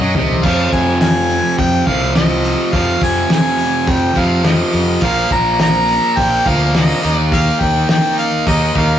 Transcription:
Already playing: D#5
0.00 F#2 F#3
0.14 C2 C3, floor tom
0.29 floor tom
0.43 F2 C3 F3 F5, kick, crash
0.72 F2 G#5, kick, open hi-hat
1.00 G#5, snare, open hi-hat
1.30 open hi-hat
1.58 F2 G5, kick, open hi-hat
1.87 C2 F2 C3 F3 F5, kick, open hi-hat
2.15 F2 C3 F3 D#5, snare, open hi-hat
2.44 open hi-hat
2.72 F2 C3 F3 F5, kick, open hi-hat
3.01 F2 G#5, kick, open hi-hat
3.30 G#5, snare, open hi-hat
3.59 open hi-hat
3.87 F2 G5, kick, open hi-hat
4.15 F2 C3 F3 F5, kick, open hi-hat
4.44 F2 C3 F3 D#5, snare, open hi-hat
4.73 F2, open hi-hat
5.01 A#1 A#2 F3 A#3 F5, kick, open hi-hat
5.31 A#1 A#5, kick, open hi-hat
5.59 A#5, snare, open hi-hat
5.88 open hi-hat
6.17 A#1 G5, kick, open hi-hat
6.46 D2 A#2 F3 A#3 F5, kick, open hi-hat
6.75 A#2 F3 A#3 D#5, snare, open hi-hat
7.02 D#2 D#3 A#3 D#4, open hi-hat
7.32 F5, kick, open hi-hat
7.60 D#2 G5, kick, open hi-hat
7.89 G5, snare, open hi-hat
8.18 F5, open hi-hat
8.47 D#2 D#3 A#3 D#4 D#5, kick, open hi-hat
8.75 D#2 D#3 A#3 D#4 F5, kick, open hi-hat

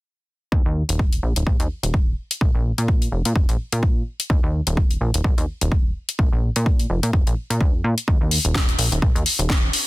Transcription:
0.52 D#2, kick
0.65 D#2
0.89 D#1, closed hi-hat
0.99 kick
1.13 closed hi-hat
1.23 A#1
1.36 D#1, closed hi-hat
1.47 A#1, kick
1.60 D#2, closed hi-hat
1.83 D#1, closed hi-hat
1.94 kick
2.31 closed hi-hat
2.41 A#1, kick
2.55 A#1
2.78 A#2, closed hi-hat
2.88 kick
3.02 closed hi-hat
3.12 F1
3.25 A#2, closed hi-hat
3.35 F1, kick
3.49 A#1, closed hi-hat
3.72 A#2, closed hi-hat
3.83 kick
4.20 closed hi-hat
4.30 D#2, kick
4.43 D#2
4.67 D#1, closed hi-hat
4.77 kick
4.91 closed hi-hat
5.01 A#1
5.14 D#1, closed hi-hat
5.24 A#1, kick
5.38 D#2, closed hi-hat
5.61 D#1, closed hi-hat
5.72 kick
6.09 closed hi-hat
6.19 A#1, kick
6.32 A#1
6.56 A#2, closed hi-hat
6.66 kick
6.79 closed hi-hat
6.90 F1
7.03 A#2, closed hi-hat
7.13 F1, kick
7.27 A#1, closed hi-hat
7.50 A#2, closed hi-hat
7.61 D2, kick
7.74 F2
7.84 A#2
7.98 closed hi-hat
8.08 D#2, kick
8.21 D#2
8.31 open hi-hat
8.45 D#1, closed hi-hat
8.55 kick, snare
8.69 closed hi-hat
8.78 A#1, open hi-hat
8.92 D#1, closed hi-hat
9.02 A#1, kick
9.15 D#2, closed hi-hat
9.26 open hi-hat
9.39 D#1, closed hi-hat
9.50 kick, snare
9.73 open hi-hat

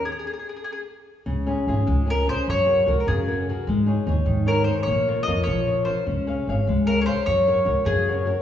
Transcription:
0.05 G#4
0.12 G#4
0.19 G#4
0.27 G#4
0.33 G#4
0.39 G#4
0.49 G#4
0.57 G#4
0.64 G#4
0.72 G#4
1.26 C#2 C#3
1.47 C#4 F4 G#4
1.67 G#1 C#4 F4 G#4
1.86 C#2 G#3
2.06 C#4 F4 G#4
2.10 A#4
2.26 C#4 F4 G#4 C5
2.47 F#2 F#3 C#5
2.66 F#4 G#4 A#4
2.86 C#2 F#4 G#4 A#4
3.00 A#4
3.07 F#2 C#3 G#4
3.28 F#4 G#4 A#4
3.49 F#4 G#4 A#4
3.67 G#2 G#3
3.86 D#4 G#4 C#5
4.07 D#2 D#4 G#4 C#5
4.26 G#2 D#3
4.46 D#4 G#4 A#4 C#5
4.64 D#4 G#4 C5 C#5
4.83 A#1 C#5
4.88 A#3
5.08 F4 A#4 C#5
5.23 D#5
5.27 F2 F4 A#4 C#5
5.44 A#1 F3 C#5
5.67 F4 A#4 C#5
5.85 F4 A#4 C5 C#5
6.07 C#2 C#4
6.27 G#4 C#5 F5
6.47 G#1 G#4 C#5 F5
6.67 C#2 G#3
6.85 G#4 A#4 C#5 F5
7.01 C#5
7.06 G#4 C5 C#5 F5
7.26 F#2 F#3 C#5
7.47 F#4 A#4 C#5
7.65 C#2 F#4 A#4 C#5
7.85 F#2 C#3 G#4
8.08 F#4 A#4 C#5
8.25 F#4 A#4 C#5

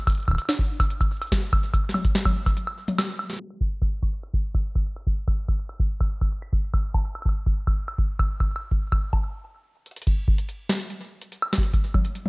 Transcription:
0.07 kick, closed hi-hat, high woodblock
0.09 closed hi-hat
0.12 closed hi-hat
0.15 closed hi-hat
0.17 closed hi-hat
0.20 closed hi-hat
0.22 closed hi-hat
0.25 kick, closed hi-hat, high woodblock
0.30 kick, high woodblock
0.33 kick, high woodblock
0.35 kick, closed hi-hat, high woodblock
0.42 high woodblock
0.45 snare, closed hi-hat, high woodblock
0.49 high woodblock
0.59 kick
0.80 kick, closed hi-hat, high woodblock
0.90 closed hi-hat
1.01 kick, cabasa, high woodblock
1.11 cabasa
1.16 cabasa
1.22 closed hi-hat, cabasa, high woodblock
1.27 cabasa
1.32 kick, snare, closed hi-hat
1.53 kick, high woodblock
1.74 kick, closed hi-hat, high woodblock
1.89 snare
1.94 high tom, cabasa, high woodblock
2.05 kick, closed hi-hat
2.15 snare, closed hi-hat
2.26 kick, high tom, high woodblock
2.46 kick, closed hi-hat, high woodblock
2.57 closed hi-hat
2.67 high woodblock
2.88 closed hi-hat, high tom, cabasa
2.98 snare, closed hi-hat, high woodblock
3.19 high woodblock
3.30 snare, closed hi-hat, cabasa
3.33 snare
3.37 snare, cabasa
3.44 cabasa
3.51 high woodblock
3.61 kick
3.82 kick, high woodblock
4.03 kick, high woodblock
4.24 high woodblock
4.34 kick
4.55 kick, high woodblock
4.75 kick, high woodblock
4.96 high woodblock
5.07 kick
5.28 kick, high woodblock
5.48 kick, high woodblock
5.69 high woodblock
5.80 kick
6.00 kick, high woodblock
6.21 kick, high woodblock
6.42 high woodblock
6.53 kick
6.73 kick, high woodblock
6.94 kick, high woodblock
7.15 high woodblock
7.22 kick, high woodblock
7.29 high woodblock
7.46 kick
7.67 kick, high woodblock
7.88 high woodblock
7.98 kick
8.19 kick, high woodblock
8.40 kick, high woodblock
8.56 high woodblock
8.71 kick
8.92 kick, high woodblock
9.13 kick, high woodblock
9.86 closed hi-hat
9.91 closed hi-hat
9.96 closed hi-hat
10.02 closed hi-hat
10.07 kick, closed hi-hat, crash
10.28 kick
10.38 closed hi-hat
10.48 closed hi-hat
10.69 snare
10.80 closed hi-hat
10.90 closed hi-hat
11.21 closed hi-hat
11.32 closed hi-hat
11.42 high woodblock
11.53 snare, high woodblock
11.58 kick
11.63 closed hi-hat
11.73 kick, closed hi-hat
11.94 kick, high tom, high woodblock
12.05 closed hi-hat
12.15 closed hi-hat
12.26 high tom

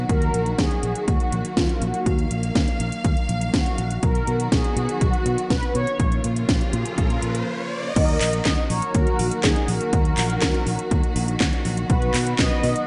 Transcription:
Already playing: D#3 F#3 F#4
0.09 D#2 A#3 A#4, kick, closed hi-hat
0.22 closed hi-hat
0.34 A#1, closed hi-hat
0.46 closed hi-hat
0.59 D#2 G#4, kick, snare, closed hi-hat
0.71 closed hi-hat
0.83 A#1, closed hi-hat
0.95 closed hi-hat
1.08 D#2 F#4, kick, closed hi-hat
1.20 closed hi-hat
1.32 A#1, closed hi-hat
1.45 closed hi-hat
1.57 D#2 F4, kick, snare, closed hi-hat
1.69 closed hi-hat
1.81 A#1 F#4, closed hi-hat
1.94 closed hi-hat
2.06 D#2 F5, kick, closed hi-hat
2.19 closed hi-hat
2.31 A#1, closed hi-hat
2.43 closed hi-hat
2.55 D#2, kick, snare, closed hi-hat
2.68 closed hi-hat
2.80 A#1, closed hi-hat
2.92 closed hi-hat
3.04 D#2, kick, closed hi-hat
3.17 closed hi-hat
3.29 A#1, closed hi-hat
3.41 closed hi-hat
3.54 D#2 F#4, kick, snare, closed hi-hat
3.66 closed hi-hat
3.78 A#1, closed hi-hat
3.91 closed hi-hat
4.03 B1 D#3 F#3 B3 F#4 A#4, kick, closed hi-hat, riser
4.15 closed hi-hat
4.27 B2, closed hi-hat
4.40 closed hi-hat
4.52 B1 G#4, kick, snare, closed hi-hat
4.64 closed hi-hat
4.76 B2, closed hi-hat
4.89 closed hi-hat
5.01 B1 F#4, kick, closed hi-hat
5.13 closed hi-hat
5.26 B2, closed hi-hat
5.38 closed hi-hat
5.50 B1 B4, kick, snare, closed hi-hat
5.63 closed hi-hat
5.75 B2 C#5, closed hi-hat
5.87 closed hi-hat
6.00 A#1 C#3 F3 A#3 F4, kick, closed hi-hat
6.12 closed hi-hat
6.24 A#2, closed hi-hat
6.36 closed hi-hat
6.49 A#1, kick, snare, closed hi-hat
6.61 closed hi-hat
6.73 A#2, closed hi-hat
6.86 closed hi-hat
6.98 A#1, kick, closed hi-hat
7.10 closed hi-hat
7.22 A#2, closed hi-hat
7.35 closed hi-hat
7.96 D#2 D#3 F#3 A#3 F#4 A#4 D#5, kick, closed hi-hat, crash
8.09 closed hi-hat
8.21 A#1, clap, open hi-hat
8.33 closed hi-hat
8.45 D#2, kick, snare, clap, closed hi-hat
8.70 A#1 A#4 C#5, open hi-hat
8.82 closed hi-hat
8.94 D#2 F#4 A#4, kick, closed hi-hat
9.07 closed hi-hat
9.19 A#1, open hi-hat
9.31 closed hi-hat
9.44 D#2 D#4 G#4, kick, snare, clap, closed hi-hat
9.56 closed hi-hat
9.68 A#1 F#4 A#4, open hi-hat
9.81 closed hi-hat
9.93 D#2, kick, closed hi-hat
10.05 closed hi-hat
10.17 A#1, clap, open hi-hat
10.30 closed hi-hat
10.42 D#2, kick, snare, clap, closed hi-hat
10.54 closed hi-hat
10.67 A#1, open hi-hat
10.79 closed hi-hat
10.91 D#2, kick, closed hi-hat
11.04 closed hi-hat
11.16 A#1, open hi-hat
11.28 closed hi-hat
11.40 D#2, kick, snare, clap, closed hi-hat
11.53 closed hi-hat
11.65 A#1, open hi-hat
11.77 closed hi-hat
11.90 B1 B3 F#4 B4, kick, closed hi-hat
12.02 closed hi-hat
12.14 B2, clap, open hi-hat
12.27 closed hi-hat
12.39 B1 B4 D#5, kick, snare, clap, closed hi-hat
12.63 B2, open hi-hat
12.76 closed hi-hat

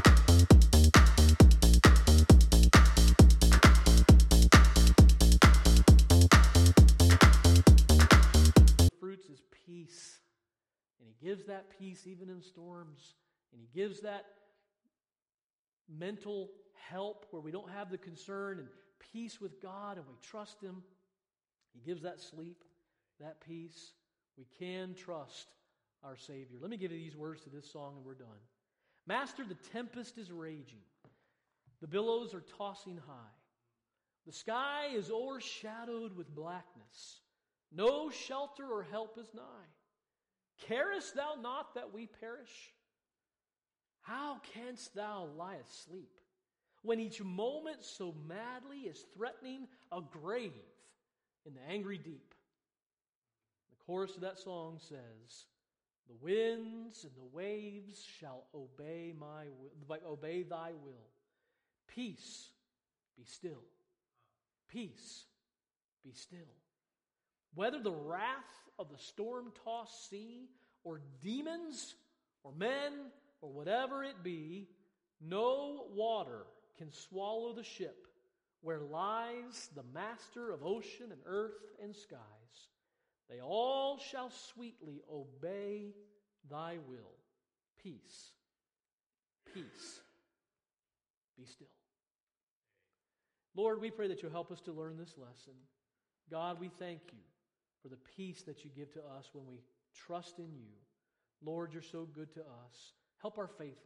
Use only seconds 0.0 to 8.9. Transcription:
0.06 kick, clap, closed hi-hat
0.17 closed hi-hat
0.28 F2, open hi-hat
0.39 closed hi-hat
0.50 kick, closed hi-hat
0.62 closed hi-hat
0.73 D#2, open hi-hat
0.84 closed hi-hat
0.95 kick, clap, closed hi-hat
1.06 closed hi-hat
1.18 D#2, open hi-hat
1.29 closed hi-hat
1.40 kick, closed hi-hat
1.51 closed hi-hat
1.62 A#1, open hi-hat
1.74 closed hi-hat
1.85 kick, clap, closed hi-hat
1.96 closed hi-hat
2.07 D#2, open hi-hat
2.18 closed hi-hat
2.30 kick, closed hi-hat
2.41 closed hi-hat
2.52 A#1, open hi-hat
2.63 closed hi-hat
2.74 kick, clap, closed hi-hat
2.86 closed hi-hat
2.97 A#1, open hi-hat
3.08 closed hi-hat
3.19 kick, closed hi-hat
3.30 closed hi-hat
3.41 A#1, open hi-hat
3.53 clap, closed hi-hat
3.64 kick, clap, closed hi-hat
3.75 closed hi-hat
3.86 A#1, open hi-hat
3.97 closed hi-hat
4.09 kick, closed hi-hat
4.20 closed hi-hat
4.31 A#1, open hi-hat
4.42 closed hi-hat
4.53 kick, clap, closed hi-hat
4.65 closed hi-hat
4.76 A#1, open hi-hat
4.87 closed hi-hat
4.98 kick, closed hi-hat
5.09 closed hi-hat
5.21 A#1, open hi-hat
5.32 closed hi-hat
5.43 kick, clap, closed hi-hat
5.54 closed hi-hat
5.65 A#1, open hi-hat
5.77 closed hi-hat
5.88 kick, closed hi-hat
5.99 closed hi-hat
6.10 F2, open hi-hat
6.21 closed hi-hat
6.33 kick, clap, closed hi-hat
6.44 closed hi-hat
6.55 F2, open hi-hat
6.66 closed hi-hat
6.77 kick, closed hi-hat
6.88 closed hi-hat
7.00 F2, open hi-hat
7.11 clap, closed hi-hat
7.22 kick, clap, closed hi-hat
7.33 closed hi-hat
7.44 F2, open hi-hat
7.56 closed hi-hat
7.67 kick, closed hi-hat
7.78 closed hi-hat
7.89 D#2, open hi-hat
8.00 clap, closed hi-hat
8.12 kick, clap, closed hi-hat
8.23 closed hi-hat
8.34 D#2, open hi-hat
8.45 closed hi-hat
8.56 kick, closed hi-hat
8.68 closed hi-hat
8.79 F2, open hi-hat

